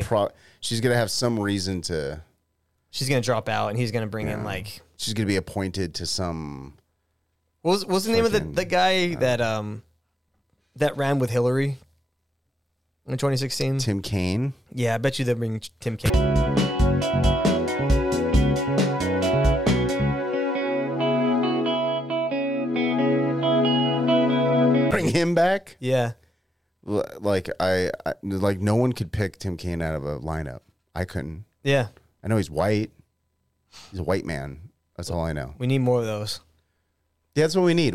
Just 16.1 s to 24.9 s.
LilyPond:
<<
  \new Staff \with { instrumentName = "Clean electric guitar" } { \time 5/4 \key cis \minor \tempo 4 = 136 e'4 fis'4 e'8 e'4 dis'8 cis'4 | b8 cis'4 dis'8 e'4 b8 cis'4 cis'8 | cis'4 e'4 fis'8 e'4 e'8 cis'4 | b8 cis'4 e'8 gis'4 e'8 e'4 cis'8 | }
  \new Staff \with { instrumentName = "Analog synth pad" } { \time 5/4 \key cis \minor r1 r4 | r1 r4 | <cis b e' gis'>4.~ <cis b e' gis'>16 r2 r8 <cis b e' gis'>8.~ | <cis b e' gis'>8. r4 r16 <cis b e' b'>4. r4. | }
  \new Staff \with { instrumentName = "Fretless electric bass" } { \clef bass \time 5/4 \key cis \minor cis,8. cis,8 r16 fis,,8 r16 fis,,8 r16 e,8 r16 cis8 r16 e,8 | cis,8 r16 cis8. fis,8. cis8 r16 b,,8 r16 cis,16 r4 | r1 r4 | r1 r4 | }
  \new DrumStaff \with { instrumentName = "Drums" } \drummode { \time 5/4 <hh bd>8 <hh bd>8 <hh sn>8 <hh bd>8 hh8 <hh bd>8 <hh sn>8 hh8 <hh bd>8 hh8 | <hh bd>8 hh8 <hh sn>8 hh8 <hh sn>8 <hh bd>8 <hh sn>8 hh8 r4 | r4 r4 r4 r4 r4 | r4 r4 r4 r4 r4 | }
>>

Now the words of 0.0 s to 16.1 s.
pro- she's gonna have some reason to. she's gonna drop out and he's gonna bring in like She's gonna be appointed to some. what was what's the name of the the guy that um that ran with Hillary in 2016? Tim Kaine. Yeah, I bet you they bring Tim Kaine.